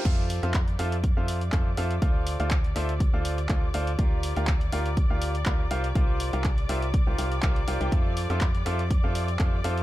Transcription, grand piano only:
X:1
M:4/4
L:1/16
Q:"Swing 16ths" 1/4=122
K:F
V:1 name="Grand piano"
[FAcef]3 [FAcef] z2 [FAcef] z2 [FAcef]2 z [FAcef] z [FAcef] z | [FAcdf]3 [FAcdf] z2 [FAcde] z2 [FAcdf]2 z [FAcdf] z [FAcdf] z | [FGBdf]3 [FGBdf] z2 [FGBdf] z2 [FGBdf]2 z [FGBdf] z [FGBcf] z | [FGBcf]3 [FGBcf] z2 [FGBce] z2 [FGBcf] [FGBcf] z [FGBcf] z [FGBcf] [FGBcg] |
[FAcef]3 [FAcef] z2 [FAcef] z2 [FAcef]2 z [FAcef] z [FAcef] z |]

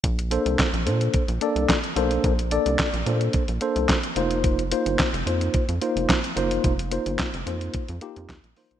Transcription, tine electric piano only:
X:1
M:4/4
L:1/8
Q:1/4=109
K:Bb
V:1 name="Tine electric piano"
z [B,DAc] z [B,DAc] z [B,DAd] z [B,DAc] | z [B,DAd] z [B,DAc] z [B,DAc] z [B,EFc]- | [B,EFc] [B,EFc] z [B,EFc] z [B,EFc] z [B,EFc] | z [B,EFc] z [B,EFc] z [B,EFG] z [B,EFc] |]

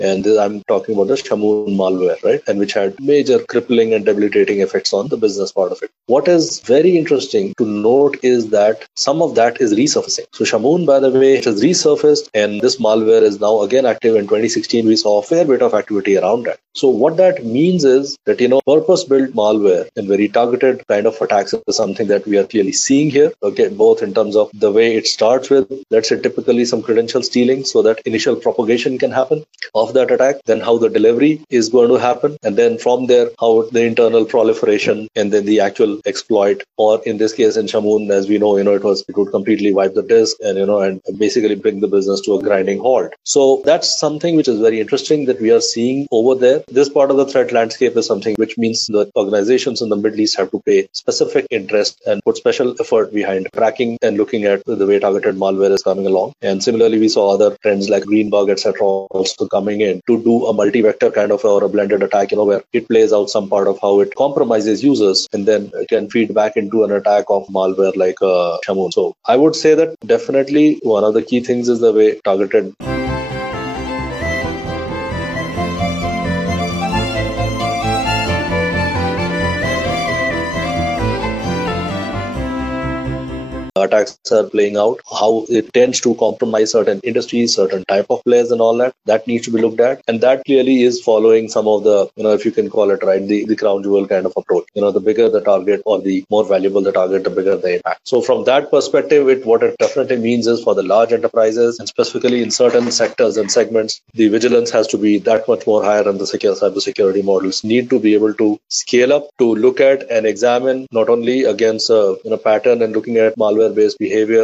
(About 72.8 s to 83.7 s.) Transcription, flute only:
X:1
M:3/4
L:1/16
Q:1/4=132
K:C
V:1 name="Flute"
c2 c2 c2 A2 c c2 d | e2 B2 c2 c2 d2 e2 | f2 f2 f2 d2 f f2 g | a2 e2 f2 f2 g2 a2 |
d2 d2 d2 B2 d d3 | e2 f2 e2 d2 e f3 | B2 c2 B2 A2 G2 F2 | E8 z2 c2 |]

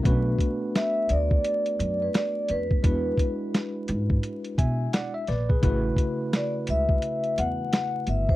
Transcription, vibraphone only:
X:1
M:4/4
L:1/16
Q:"Swing 16ths" 1/4=86
K:Bphr
V:1 name="Vibraphone"
z4 e2 d4- d B d2 B2- | B4 z12 | z4 d2 e4 f4 e c |]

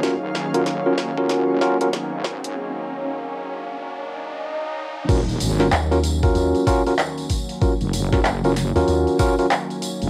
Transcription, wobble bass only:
X:1
M:4/4
L:1/16
Q:"Swing 16ths" 1/4=95
K:Ebm
V:1 name="Wobble bass" clef=bass
E,,,2 D,, E,,,2 G,,,6 z2 A,,,3 | z16 | E,,,2 A,,,2 z12 | z G,,,6 z8 E,,, |]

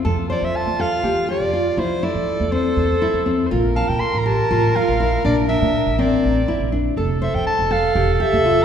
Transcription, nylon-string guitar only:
X:1
M:7/8
L:1/8
Q:1/4=121
K:F
V:1 name="Nylon-string guitar"
A c2 A G G F | E E2 C2 E C | F a2 G F F E | D D2 C2 E D |
A c2 A G G F |]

